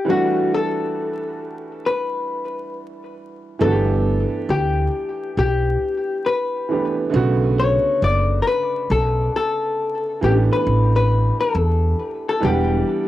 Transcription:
0.05 upright piano E3 G3 A3
0.10 upright piano D4 F#4, hollow-body jazz guitar F#4
0.54 hollow-body jazz guitar A4
1.86 hollow-body jazz guitar B4
3.59 upright bass G1, upright piano E3 A3 B3, hollow-body jazz guitar A4
3.64 upright piano D4 F#4
3.72 upright piano G4
4.49 upright bass D2, hollow-body jazz guitar G4
5.37 upright bass B1, hollow-body jazz guitar G4
6.26 hollow-body jazz guitar B4
6.69 upright piano E3 A3 B3 D4 G4
7.10 upright bass B1, upright piano D3 A3 B3
7.14 upright piano C#3 F#4
7.60 hollow-body jazz guitar C#5
8.02 upright bass F#1, hollow-body jazz guitar D5
8.42 hollow-body jazz guitar A#4
8.47 hollow-body jazz guitar B4
8.90 upright bass B1, hollow-body jazz guitar A4
9.36 hollow-body jazz guitar A4
10.21 upright bass A1, upright piano E3 A3 B3 C#4, hollow-body jazz guitar G4
10.27 upright piano G4
10.32 upright piano D4
10.53 hollow-body jazz guitar B4
10.67 upright bass A1
10.96 hollow-body jazz guitar B4
11.40 hollow-body jazz guitar A4
11.55 upright bass E2
12.29 hollow-body jazz guitar A4
12.40 upright bass E1, upright piano E3 G3 B3
12.44 upright piano D4 F#5, hollow-body jazz guitar G4

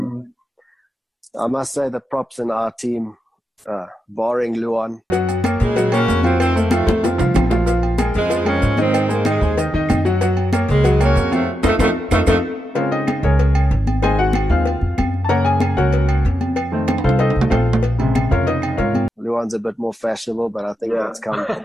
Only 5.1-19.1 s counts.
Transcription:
Already playing: upright bass F#2
5.12 grand piano F#3 F#4 F#5, cowbell, high conga, low agogo, maracas
5.29 high conga, low agogo, maracas
5.43 grand piano A#3 A#4 C#5, cowbell, high conga, low agogo, claves, maracas
5.60 upright bass A#2, horn section C#3 G#3, cowbell, high conga, maracas
5.76 grand piano F#3 F#4 F#5, cowbell, high conga, low agogo, maracas
5.92 grand piano A#3 A#4 C#5, horn section A#3 C#4 F#4, high conga, low agogo, claves, maracas
6.07 upright bass F2, cowbell, high conga, low timbale, maracas
6.23 grand piano F3 F4 F5, horn section C4, high conga, low agogo, maracas
6.39 horn section D#3 A3 C4, cowbell, high conga, low agogo, claves, maracas
6.56 grand piano A3 A4 C5, horn section A#3, high conga, maracas
6.71 horn section C3 D#3 A3, grand piano F3 F4 F5, cowbell, high conga, low agogo, claves, maracas
6.86 upright bass F2, grand piano A3 A4 C5, high bongo, maracas
7.03 grand piano F3 F4 F5, cowbell, high bongo, high conga, low agogo, maracas
7.18 upright bass C2, grand piano F3 F4 F5, high conga, high timbale, maracas
7.34 upright bass A#1, cowbell, low bongo, high conga, high timbale, low agogo, claves, maracas
7.50 grand piano F3 F4 F5, low bongo, high conga, low timbale, maracas
7.66 grand piano F3 F4 F5, cowbell, high conga, low agogo, maracas
7.83 high conga, low agogo
7.98 grand piano G#3 G#4 A#4, cowbell, high conga, low agogo, claves, maracas
8.14 upright bass F2, horn section C#3 F3 G#3, cowbell, high conga, maracas
8.29 grand piano F3 F4 F5, cowbell, high conga, low agogo, maracas
8.45 horn section F3 G#3 C#4, grand piano G#3 G#4 A#4, high conga, low agogo, claves
8.61 upright bass G#2, cowbell, high conga, maracas
8.77 grand piano D#3 D#4 D#5, horn section C4, high conga, low agogo, maracas
8.81 horn section D#3 G#3
8.93 cowbell, high conga, low agogo, claves, maracas
9.09 grand piano G#3 G#4 C5, high conga, maracas
9.13 horn section A#3
9.25 horn section C3 D#3 G#3, grand piano D#3 D#4 D#5, cowbell, high conga, low agogo, claves, maracas
9.41 upright bass D#2, grand piano G#3 G#4 C5, maracas
9.57 grand piano D#3 D#4 D#5, cowbell, high conga, low agogo, maracas
9.73 upright bass F2, grand piano D#3 D#4 D#5, high conga
9.89 upright bass F#2, cowbell, high conga, low timbale, low agogo, claves, maracas
10.05 grand piano F#3 F#4 F#5, high conga, maracas
10.21 grand piano F#3 F#4 F#5, cowbell, high conga, low agogo, maracas
10.37 high conga, low agogo
10.53 grand piano A#3 A#4 C#5, cowbell, high conga, low agogo, claves, maracas
10.68 upright bass C#2, horn section C#3 G#3, cowbell, high conga, maracas
10.84 grand piano F#3 F#4 F#5, cowbell, high conga, low agogo, maracas
11.00 grand piano A#3 A#4 C#5, horn section A#3 C#4 F#4, high conga, low agogo, claves, maracas
11.16 upright bass F2, cowbell, high conga, maracas
11.32 horn section C3 D#3 A3, grand piano F3 F4 F5, high conga, low agogo, maracas
11.63 upright bass F2, horn section D#3 F3 A3, grand piano D#4 F4 A4, cowbell, high conga, high timbale, claves, maracas
11.79 upright bass F2, horn section D#3 F3 A3, grand piano D#4 F4 A4, cowbell, high conga, high timbale, claves, maracas
12.11 upright bass F2, horn section D#3 F3 A3, grand piano D#4 F4 A4, cowbell, high conga, high timbale, claves, maracas
12.27 upright bass F2, horn section D#3 F3 A3, grand piano D#4 F4 A4, cowbell, high conga, high timbale, claves, maracas
12.75 grand piano C#3 G#3 C4 F4 A#4 C#5 F5, cowbell, high conga, low agogo
12.91 grand piano D#4 D#5, high conga, low agogo
13.07 cowbell, high conga, low agogo, claves
13.23 upright bass C#2, grand piano C#4 G#4 A#4 C#5, cowbell, high conga
13.39 cowbell, high conga, low agogo
13.55 high conga, low agogo, claves
13.71 upright bass G#1, cowbell, high conga
13.87 high conga, low agogo
14.02 grand piano D#3 G#3 C4 G#4 C5 D#5 G#5, cowbell, high conga, low agogo, claves
14.19 grand piano F#4 F#5, high conga
14.33 cowbell, high conga, low agogo, claves
14.49 upright bass D#2, grand piano D#3 G#3 C4 F4 F5
14.66 cowbell, high conga, low agogo
14.81 upright bass F2, high conga
14.98 upright bass F#2, cowbell, high conga, low agogo, claves
15.14 high conga
15.24 grand piano A5
15.29 grand piano C#3 A#3 C#4 A#4 C#5 F#5 A#5, cowbell, high conga, low agogo
15.45 grand piano G#4 G#5, high conga, low agogo
15.60 cowbell, high conga, low agogo, claves
15.77 upright bass C#2, grand piano F#4 A#4 C#5 F#5, cowbell, high conga
15.93 cowbell, high conga, low agogo
16.09 high conga, low agogo, claves
16.25 upright bass F2, cowbell, high conga
16.41 high conga, low agogo
16.56 cowbell, high conga, low agogo, claves
16.72 grand piano D#3 A3 C4, high conga
16.88 cowbell, high conga, high timbale, low agogo, claves
16.98 high timbale
17.04 upright bass C2, grand piano F4 A4 C5 F5
17.09 high timbale
17.19 grand piano D#4 A4 C5 D#5, cowbell, high conga, low agogo
17.30 high timbale
17.36 upright bass C2, high conga
17.41 low timbale
17.50 upright bass A#1, grand piano F4 A4 C5 F5, cowbell, high conga, low timbale, low agogo, claves
17.68 high conga
17.73 low timbale
17.83 cowbell, high conga, low agogo
17.98 grand piano C3 C#3 G#3, high conga, low agogo
18.15 cowbell, high conga, low agogo, claves
18.31 upright bass F2, grand piano F4 A#4 C#5 F5, cowbell, high conga
18.47 grand piano D#4 D#5, cowbell, high conga, low agogo
18.62 high conga, low agogo, claves
18.77 upright bass G#2, grand piano F4 A#4 C#5 F5, cowbell, high conga
18.94 high conga, low agogo

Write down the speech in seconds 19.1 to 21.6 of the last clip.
Luan's a bit more fashionable, but I think yeah. that's come